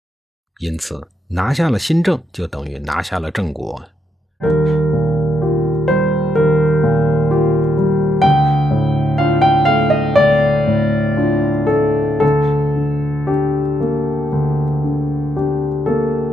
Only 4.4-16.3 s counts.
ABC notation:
X:1
M:4/4
L:1/16
Q:1/4=61
K:Gm
V:1 name="Grand piano"
B6 c2 B4 z4 | g4 f g f e d6 A2 | A4 G8- G2 A2 |]
V:2 name="Grand piano" clef=bass
[E,,G,]2 B,,2 [FG]2 G,2 E,,2 B,,2 [FG]2 G,2 | D,,2 A,,2 [DF]2 A,2 D,,2 A,,2 [DF]2 A,2 | D,,2 D,2 D2 B,2 D,,2 D,2 [DG]2 B,2 |]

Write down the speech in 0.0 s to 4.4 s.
因此拿下了新郑就等于拿下了郑国。